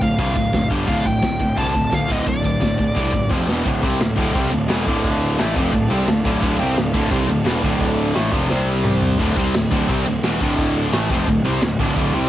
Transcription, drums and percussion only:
0.01 kick
0.19 kick, ride bell
0.36 kick
0.53 kick, snare, ride bell
0.71 kick
0.88 kick, ride bell
1.05 kick
1.23 kick, snare, ride bell
1.40 kick
1.57 kick, ride bell
1.75 kick
1.92 kick, snare, ride bell
2.10 kick
2.27 kick, ride bell
2.44 kick
2.62 kick, snare, ride bell
2.79 kick
2.96 kick, ride bell
3.13 kick
3.30 kick, high tom
3.49 snare
3.65 kick, crash
3.83 kick
4.00 snare, crash
4.18 kick
4.35 kick, crash
4.69 snare, crash
4.87 kick
5.04 kick, crash
5.39 snare, crash
5.56 kick
5.73 kick, crash
6.08 snare, crash
6.25 kick
6.43 kick, crash
6.77 snare, crash
6.94 kick
7.11 kick, crash
7.46 snare, crash
7.64 kick
7.81 kick, crash
8.15 snare, crash
8.33 kick
8.50 snare
8.84 mid tom
9.02 floor tom
9.19 kick, crash
9.37 kick
9.54 snare, crash
9.72 kick
9.89 kick, crash
10.23 snare, crash
10.41 kick
10.58 kick, crash
10.93 snare, crash
11.10 kick
11.28 kick, crash
11.62 snare, crash
11.79 kick
11.96 kick, crash

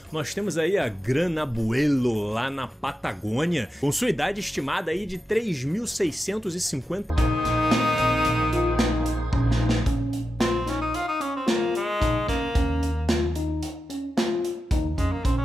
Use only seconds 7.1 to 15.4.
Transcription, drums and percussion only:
7.18 kick, closed hi-hat
7.45 snare, closed hi-hat
7.71 snare, closed hi-hat
7.98 closed hi-hat
8.25 closed hi-hat
8.53 closed hi-hat
8.79 snare, closed hi-hat
9.06 closed hi-hat
9.33 kick
9.51 snare
9.69 snare
9.86 kick, closed hi-hat
10.13 closed hi-hat
10.41 snare, closed hi-hat
10.67 snare, closed hi-hat
10.94 closed hi-hat
11.21 closed hi-hat
11.48 snare, closed hi-hat
11.75 closed hi-hat
12.02 kick, closed hi-hat
12.28 kick, snare, closed hi-hat
12.55 kick, closed hi-hat
12.83 closed hi-hat
13.09 snare, closed hi-hat
13.35 closed hi-hat
13.63 closed hi-hat
13.90 closed hi-hat
14.18 snare, closed hi-hat
14.45 closed hi-hat
14.71 kick, closed hi-hat
14.98 kick, closed hi-hat
15.25 kick, closed hi-hat

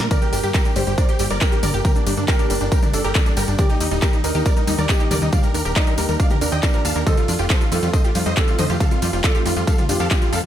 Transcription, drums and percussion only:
0.00 snare, closed hi-hat
0.11 kick, closed hi-hat, mid tom, ride, tambourine
0.22 closed hi-hat, tambourine
0.33 open hi-hat, ride, tambourine
0.44 closed hi-hat, tambourine
0.54 kick, clap, closed hi-hat, ride, tambourine
0.65 closed hi-hat, tambourine
0.76 open hi-hat, ride, tambourine
0.87 closed hi-hat, tambourine
0.98 kick, closed hi-hat, ride, tambourine
1.09 closed hi-hat, tambourine
1.19 open hi-hat, ride, tambourine
1.30 closed hi-hat, tambourine
1.41 kick, clap, closed hi-hat, ride, tambourine
1.52 closed hi-hat, tambourine
1.63 open hi-hat, mid tom, ride, tambourine
1.74 closed hi-hat, tambourine
1.85 kick, closed hi-hat, mid tom, ride, tambourine
1.95 closed hi-hat, tambourine
2.07 open hi-hat, ride, tambourine
2.17 closed hi-hat, tambourine
2.28 kick, clap, closed hi-hat, ride, tambourine
2.39 closed hi-hat, tambourine
2.50 open hi-hat, ride, tambourine
2.61 closed hi-hat, tambourine
2.72 kick, closed hi-hat, ride, tambourine
2.82 closed hi-hat, mid tom, tambourine
2.93 open hi-hat, ride, tambourine
3.04 closed hi-hat, tambourine
3.14 kick, clap, closed hi-hat, ride, tambourine
3.26 closed hi-hat, tambourine
3.37 open hi-hat, ride, tambourine
3.48 closed hi-hat, tambourine
3.58 kick, closed hi-hat, mid tom, ride, tambourine
3.69 closed hi-hat, tambourine
3.80 open hi-hat, ride, tambourine
3.91 closed hi-hat, tambourine
4.02 kick, clap, closed hi-hat, ride, tambourine
4.13 closed hi-hat, tambourine
4.24 open hi-hat, ride, tambourine
4.35 closed hi-hat, tambourine
4.45 kick, closed hi-hat, ride, tambourine
4.57 closed hi-hat, tambourine
4.67 open hi-hat, ride, tambourine
4.78 closed hi-hat, tambourine
4.89 kick, clap, closed hi-hat, ride, tambourine
4.99 closed hi-hat, tambourine
5.11 open hi-hat, mid tom, ride, tambourine
5.22 closed hi-hat, tambourine
5.32 kick, closed hi-hat, mid tom, ride, tambourine
5.43 closed hi-hat, tambourine
5.54 open hi-hat, ride, tambourine
5.65 closed hi-hat, tambourine
5.76 kick, clap, closed hi-hat, ride, tambourine
5.87 closed hi-hat, tambourine
5.98 open hi-hat, ride, tambourine
6.09 closed hi-hat, tambourine
6.20 kick, closed hi-hat, ride, tambourine
6.30 closed hi-hat, mid tom, tambourine
6.41 open hi-hat, ride, tambourine
6.52 closed hi-hat, tambourine
6.63 kick, clap, closed hi-hat, ride, tambourine
6.73 closed hi-hat, tambourine
6.85 open hi-hat, ride, tambourine
6.96 closed hi-hat, tambourine
7.07 kick, closed hi-hat, mid tom, ride, tambourine
7.17 closed hi-hat, tambourine
7.28 open hi-hat, ride, tambourine
7.39 closed hi-hat, tambourine
7.50 kick, clap, closed hi-hat, ride, tambourine
7.61 closed hi-hat, tambourine
7.72 open hi-hat, ride, tambourine
7.83 closed hi-hat, tambourine
7.93 kick, closed hi-hat, ride, tambourine
8.04 closed hi-hat, tambourine
8.15 open hi-hat, ride, tambourine
8.26 closed hi-hat, tambourine
8.37 kick, clap, closed hi-hat, ride, tambourine
8.48 closed hi-hat, tambourine
8.58 open hi-hat, mid tom, ride, tambourine
8.70 closed hi-hat, tambourine
8.80 kick, closed hi-hat, mid tom, ride, tambourine
8.91 closed hi-hat, tambourine
9.02 open hi-hat, ride, tambourine
9.13 closed hi-hat, tambourine
9.24 kick, clap, closed hi-hat, ride, tambourine
9.35 closed hi-hat, tambourine
9.46 open hi-hat, ride, tambourine
9.57 closed hi-hat, tambourine
9.67 kick, closed hi-hat, ride, tambourine
9.78 closed hi-hat, mid tom, tambourine
9.89 open hi-hat, ride, tambourine
10.00 closed hi-hat, tambourine
10.11 kick, clap, closed hi-hat, ride, tambourine
10.22 closed hi-hat, tambourine
10.33 open hi-hat, ride, tambourine

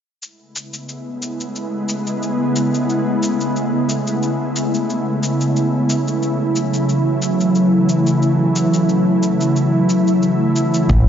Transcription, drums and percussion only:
0.22 cabasa
0.56 cabasa
0.73 cabasa
0.89 cabasa
1.22 cabasa
1.40 cabasa
1.56 cabasa
1.89 cabasa
2.07 cabasa
2.23 cabasa
2.56 cabasa
2.74 cabasa
2.90 cabasa
3.23 cabasa
3.41 cabasa
3.56 cabasa
3.89 cabasa
4.07 cabasa
4.23 cabasa
4.56 cabasa
4.74 cabasa
4.90 cabasa
5.23 cabasa
5.41 cabasa
5.56 cabasa
5.90 cabasa
6.08 cabasa
6.23 cabasa
6.56 cabasa
6.74 cabasa
6.89 cabasa
7.22 cabasa
7.40 cabasa
7.55 cabasa
7.89 cabasa
8.07 cabasa
8.22 cabasa
8.56 cabasa
8.74 cabasa
8.89 cabasa
9.23 cabasa
9.41 cabasa
9.56 cabasa
9.89 cabasa
10.07 cabasa
10.22 cabasa
10.56 cabasa
10.74 cabasa
10.89 kick, cabasa

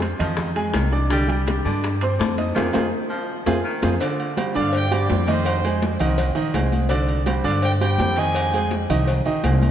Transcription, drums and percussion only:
0.00 high bongo, high conga, high timbale, maracas
0.20 high conga, low conga, high timbale, maracas
0.37 high bongo, high conga, low conga, maracas
0.55 high bongo, high conga, high timbale, maracas
0.74 high bongo, low bongo, high conga, high timbale, maracas
0.92 high bongo, maracas
1.10 high bongo, high conga, maracas
1.29 high conga, high timbale, maracas
1.46 high bongo, high conga, high timbale, maracas
1.65 high conga, maracas
1.83 high bongo, high conga, high timbale, maracas
2.01 high conga, high timbale, maracas
2.19 high bongo, low bongo, high conga, maracas
2.38 high conga, high timbale, maracas
2.56 high bongo, high conga, high timbale, maracas
2.74 high bongo, high conga, high timbale, maracas
3.46 high bongo, high conga, high timbale, maracas
3.82 high bongo, high conga, high timbale, maracas
4.00 cowbell, high conga, low agogo, maracas
4.19 high conga, low agogo, maracas
4.37 cowbell, high conga, low timbale, low agogo, maracas
4.55 high conga, maracas
4.73 cowbell, high conga, low agogo, maracas
4.91 high conga, low agogo, maracas
5.09 cowbell, high conga, low timbale, maracas
5.27 cowbell, high conga, maracas
5.45 cowbell, high conga, low agogo, maracas
5.63 high conga, low agogo, maracas
5.82 cowbell, high conga, low timbale, maracas
5.99 high conga, low conga, low agogo, maracas
6.18 cowbell, high conga, low conga, low agogo, maracas
6.36 high conga, maracas
6.54 cowbell, high conga, low timbale, low agogo, maracas
6.72 high conga, low agogo, maracas
6.89 cowbell, high conga, low agogo, maracas
7.08 high conga, low agogo, maracas
7.26 cowbell, high conga, low timbale, low agogo, maracas
7.44 high conga, maracas
7.62 cowbell, high conga, low agogo, maracas
7.81 high conga, low agogo, maracas
7.98 cowbell, high conga, low timbale, maracas
8.16 cowbell, maracas
8.35 cowbell, high conga, low agogo, maracas
8.53 high conga, low agogo, maracas
8.71 cowbell, high conga, low timbale, maracas
8.90 high conga, low conga, low agogo, maracas
9.07 cowbell, high conga, low agogo, maracas
9.26 high conga, maracas
9.43 cowbell, high conga, low timbale, low agogo, maracas
9.62 high conga, low agogo, maracas

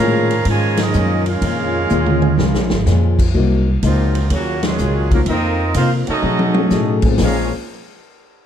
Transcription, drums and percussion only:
0.31 ride
0.45 kick, ride
0.77 snare, ride
0.93 hi-hat pedal
1.26 ride
1.41 kick, ride
1.90 hi-hat pedal
2.06 mid tom
2.22 mid tom
2.39 snare
2.54 snare
2.70 snare
2.86 snare, hi-hat pedal
3.19 kick, crash
3.34 kick
3.82 kick, hi-hat pedal, ride
4.15 ride
4.30 kick, ride
4.63 snare, ride
4.78 hi-hat pedal
5.11 kick, ride
5.26 ride
5.74 kick, hi-hat pedal, ride
6.07 ride
6.22 high tom
6.39 high tom
6.54 high tom
6.70 snare, hi-hat pedal
7.02 kick, crash
7.18 snare, open hi-hat

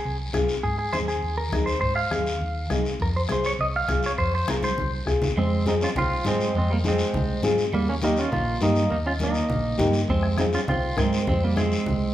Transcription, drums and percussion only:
0.04 high conga, long guiro
0.33 bombo low, bombo rim, high conga, short guiro
0.48 short guiro
0.63 bombo low, high conga, long guiro
0.93 bombo rim, high conga, short guiro
1.08 short guiro
1.22 high conga, long guiro
1.52 bombo low, bombo rim, high conga, short guiro
1.67 short guiro
1.82 bombo low, high conga, long guiro
1.97 bombo rim
2.11 bombo rim, high conga, short guiro
2.27 short guiro
2.41 high conga, long guiro
2.70 bombo low, bombo rim, high conga, short guiro
2.85 short guiro
3.00 bombo low, high conga, long guiro
3.29 bombo rim, high conga, short guiro
3.44 short guiro
3.59 high conga, long guiro
3.88 bombo low, bombo rim, high conga, short guiro
4.03 short guiro
4.18 bombo low, high conga, long guiro
4.48 bombo rim, high conga, short guiro
4.63 high conga, short guiro
4.78 low conga, long guiro
5.07 bombo low, bombo rim, short guiro
5.22 low conga, short guiro
5.37 high conga, long guiro
5.66 high conga, short guiro
5.81 short guiro
5.96 high conga, low conga, long guiro
6.25 high conga, short guiro
6.40 short guiro
6.55 high conga, long guiro
6.84 high conga, short guiro
6.98 short guiro
7.13 high conga, low conga, long guiro
7.43 high conga, short guiro
7.58 short guiro
7.73 high conga, long guiro
8.02 high conga, short guiro
8.16 short guiro
8.32 high conga, low conga, long guiro
8.61 high conga, short guiro
8.75 short guiro
8.90 high conga, long guiro
9.19 high conga, short guiro
9.34 short guiro
9.49 high conga, low conga, long guiro
9.78 high conga, low conga, short guiro
9.93 short guiro
10.08 bombo low, high conga, long guiro
10.23 bombo rim
10.38 bombo rim, high conga, short guiro
10.53 short guiro
10.68 high conga, low conga, long guiro
10.97 bombo low, bombo rim, high conga, short guiro
11.13 short guiro
11.27 bombo low, high conga, low conga, long guiro
11.57 bombo rim, high conga, short guiro
11.72 short guiro
11.86 high conga, low conga, long guiro

